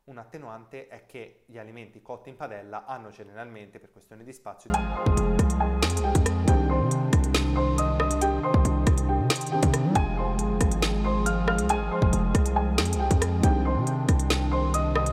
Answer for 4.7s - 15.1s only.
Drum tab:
HH |x-----------------------x-----------x-----x-----------------x---x---x---------x-----x-----------|x-----------------------x-----------x-----x-----------------------------x-----------------x-----|x-----------------------x-----------x-----x-----------------x--x--x--x--------x-----x-----------|x-----------------------x-----------x-----x-----------------------------x-----------------x-----|
SD |------------------------------------r-----------------------o-----------------------r-----------|------------------------------------r-----------o-----------------------------------r-----------|------------------------------------r-----------------------o-----------------------r-----------|------------------------------------r-----------o-----------------------------------r-----------|
BD |------------------o-----------------o-----------------------------------------o-----------------|o-----------------------------------o-----------------------------------------------------------|------------------o-----------------o-----------------------------------------o-----------------|o-----------------------------------o-----------------------------------------------------------|

HH |x-----------------------x-----------x-----x-----------------x---x---x---------x-----x-----------|x-----------------------x-----------x-----x-----------------------------x-----------------x-----|
SD |------------------------------------r-----------------------o-----------------------r-----------|------------------------------------r-----------o-----------------------------------r-----------|
BD |------------------o-----------------o-----------------------------------------o-----------------|o-----------------------------------o-----------------------------------------------------------|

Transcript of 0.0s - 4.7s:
Un attenuante è che gli alimenti cotti in padella hanno generalmente per questione di spazio